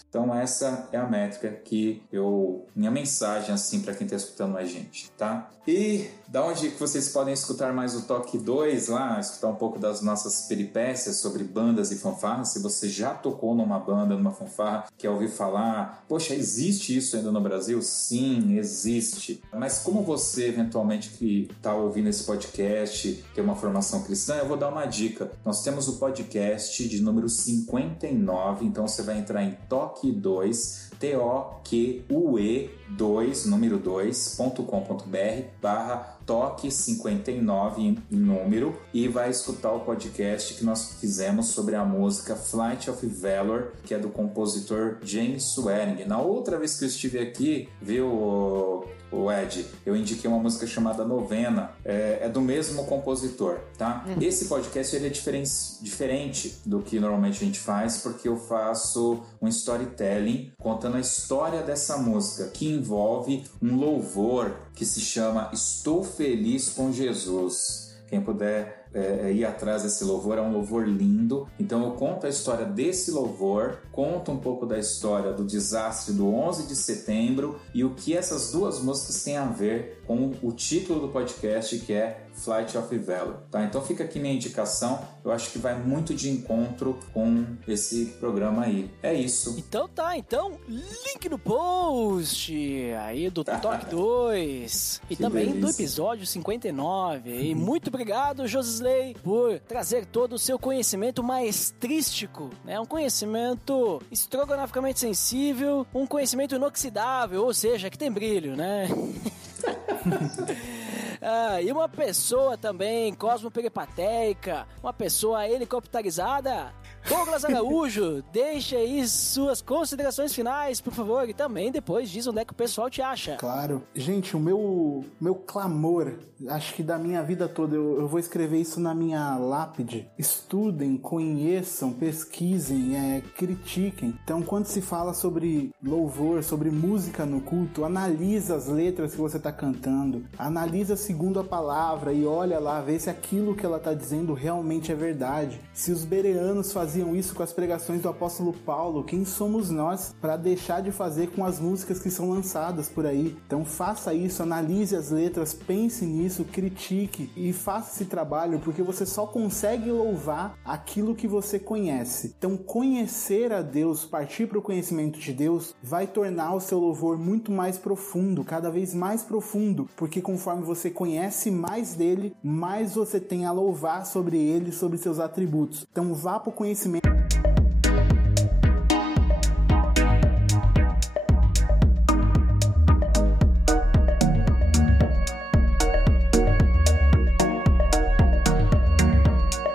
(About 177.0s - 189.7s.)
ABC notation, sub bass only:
X:1
M:4/4
L:1/16
Q:1/4=113
K:Ebm
V:1 name="Sub bass" clef=bass
A,,,3 A,,,3 A,,,3 A,,2 G,,,2 A,,, z2 | A,,,3 A,,,3 A,,,3 A,,2 G,,,2 A,,, z2 | A,,,3 A,,,3 A,,,3 A,,2 E,,2 A,,,3 | E,,,3 E,,,3 E,,,3 E,,2 D,,2 E,,, z2 |
E,,,3 E,,,3 E,,,3 E,,2 D,,2 E,,, z2 | E,,,3 E,,,3 E,,,3 E,,2 D,,2 E,,, z2 |]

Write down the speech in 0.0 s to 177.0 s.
Então essa é a métrica que eu minha mensagem assim para quem está escutando a gente, tá? E da onde que vocês podem escutar mais o Toque 2 lá, escutar um pouco das nossas peripécias sobre bandas e fanfarras, se você já tocou numa banda, numa fanfarra, quer ouvir falar, poxa, existe isso ainda no Brasil? Sim, existe. Mas como você eventualmente que está ouvindo esse podcast, tem uma formação cristã, eu vou dar uma dica. Nós temos o podcast de número 59, então você vai entrar em Toque Toque 2, T-O-Q-U-E 2, número 2.com.br barra toque 59 em número e vai escutar o podcast que nós fizemos sobre a música Flight of Valor, que é do compositor James Swearing. Na outra vez que eu estive aqui, viu, o Ed, eu indiquei uma música chamada Novena, é, é do mesmo compositor, tá? Uhum. Esse podcast ele é diferente, diferente do que normalmente a gente faz, porque eu faço um storytelling contando a história dessa música, que envolve um louvor que se chama Estou Feliz com Jesus. Quem puder é, é, ir atrás desse louvor, é um louvor lindo. Então eu conto a história desse louvor, conto um pouco da história do desastre do 11 de setembro e o que essas duas músicas têm a ver com o título do podcast que é Flight of Valor, tá? Então fica aqui minha indicação, eu acho que vai muito de encontro com esse programa aí. É isso. Então tá, então link no post aí do Talk 2 e que também delícia. do episódio 59. E muito obrigado, Josley, por trazer todo o seu conhecimento maestrístico, né? Um conhecimento estrogonoficamente sensível, um conhecimento inoxidável, ou seja, que tem brilho, né? Ah, e uma pessoa também cosmoperipatéica, uma pessoa helicopterizada, Douglas Araújo, deixe aí suas considerações finais, por favor, e também depois diz onde é que o pessoal te acha. Claro. Gente, o meu, meu clamor, acho que da minha vida toda, eu, eu vou escrever isso na minha lápide. Estudem, conheçam, pesquisem, é, critiquem. Então, quando se fala sobre louvor, sobre música no culto, analisa as letras que você está cantando, analisa segundo a palavra e olha lá, vê se aquilo que ela está dizendo realmente é verdade. Se os bereanos faziam isso com as pregações do apóstolo Paulo, quem somos nós para deixar de fazer com as músicas que são lançadas por aí? Então faça isso, analise as letras, pense nisso, critique e faça esse trabalho, porque você só consegue louvar aquilo que você conhece. Então conhecer a Deus, partir para o conhecimento de Deus, vai tornar o seu louvor muito mais profundo, cada vez mais profundo, porque conforme você conhece mais dele, mais você tem a louvar sobre ele, sobre seus atributos. Então vá para o conhecimento